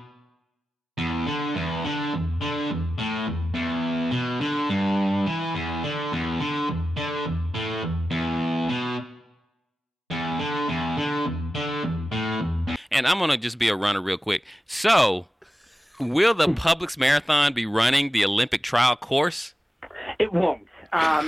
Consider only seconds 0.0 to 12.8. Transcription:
0.98 E2
1.26 D3
1.55 E2
1.84 D3
2.14 E2
2.41 D3
2.70 E2
2.98 A2
3.27 E2
3.54 E2
4.11 B2
4.41 D3
4.70 G2
5.26 E3
5.54 E2
5.84 D3
6.12 E2
6.40 D3
6.69 E2
6.97 D3
7.25 E2
7.55 A2
7.83 E2
8.11 E2
8.69 B2
10.11 E2
10.39 D3
10.68 E2
10.97 D3
11.26 E2
11.55 D3
11.83 E2
12.12 A2
12.40 E2
12.68 E2

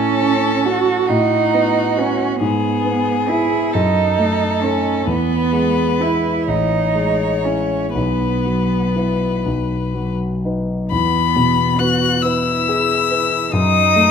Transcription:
Already playing: A2 C#4 A4
0.22 C#4
0.65 F#4 A4
1.07 A2 D#4 F#4
1.54 B3
1.97 C#4 F#4 B4
2.40 G#2 B3 G#4
2.84 B3
3.28 E4 G#4
3.73 F#2 D#4 A4
4.19 A3
4.62 C#4 D#4 A4
5.07 E2 B3 B4
5.53 G#3
6.00 E4 B4
6.48 A1 D#4 C#5
6.95 G#3
7.44 C#4 E4 C#5
7.94 B1 B3 B4
8.46 F#3
8.96 E4 B4
9.46 B1
9.94 F#3
10.45 D#4 B4
10.89 E2 B3 B5
11.36 B2
11.78 B3 F#4 F#6
12.22 E4 B4 E6
12.69 G#4
13.11 B4
13.51 F#2 D#4 D#6
13.96 A3

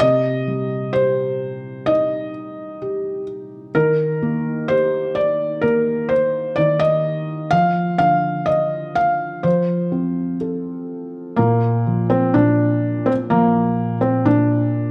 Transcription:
0.00 C3 D#5
0.48 G3
0.93 G4 C5
1.86 D#4 D#5
2.82 G4
3.75 D#3 A#4
4.22 A#3
4.68 G4 C5
5.15 D5
5.61 A#3 A#4
6.09 C5
6.56 D#3 D5
6.79 D#5
7.51 F3 F5
7.98 D3 F5
8.46 D#5 F5
8.95 F5
9.43 F3 C5
9.92 C4
10.41 A4
11.36 A#2 A#3
11.87 F3
12.10 C4
12.34 A#2 D4
13.06 C4
13.30 F3 A#3
14.01 C4
14.25 A#2 D4

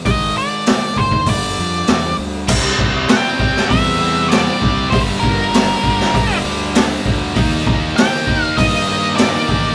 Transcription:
0.05 G#1 G#2 D#3 G#3 D#5, kick, open hi-hat
0.38 D5
0.66 snare, open hi-hat
0.97 G#1 C5, kick
1.12 kick
1.26 G1 G2 D3 G3 D5, kick, open hi-hat
1.58 F2
1.87 E2, snare, open hi-hat
2.19 D2
2.48 C2 C3 G3 C4, kick, crash
2.78 C2 C3 G3 C4, kick
3.08 C3 G3 C4 G5, snare, open hi-hat
3.40 C2 C3 G3 C4, kick
3.56 snare
3.69 E2 C3 G3 C4 E5, kick, open hi-hat
4.00 C3 G3 C4
4.29 C3 G3 C4 D5, snare, open hi-hat
4.62 C2 C3 G3 C4, kick
4.90 G1 G2 D3 G3 C5, kick, open hi-hat
5.20 G1 G2 D3 G3 A#4, kick
5.52 G2 D3 G3, snare, open hi-hat
5.82 G1 G2 D3 G3, kick
6.00 snare
6.13 G1 G2 D3 G3, kick, open hi-hat
6.43 D2 G2 D3 G3
6.74 G2 D3 G3, snare, open hi-hat
7.05 D2 G2 D3 G3, kick
7.36 D#2 D#3 A#3 D#4, kick, open hi-hat
7.66 D#2 D#3 A#3 D#4, kick
7.96 D#3 A#3 D#4 G5, snare, open hi-hat
8.27 D#2 D#3 A#3 D#4, kick
8.44 F5
8.56 G2 D#3 A#3 D#4 D#5, kick, open hi-hat
8.87 D#3 A#3 D#4
9.17 D#3 A#3 D#4 D5, snare, open hi-hat
9.48 A1 D#3 A#3 D#4, kick

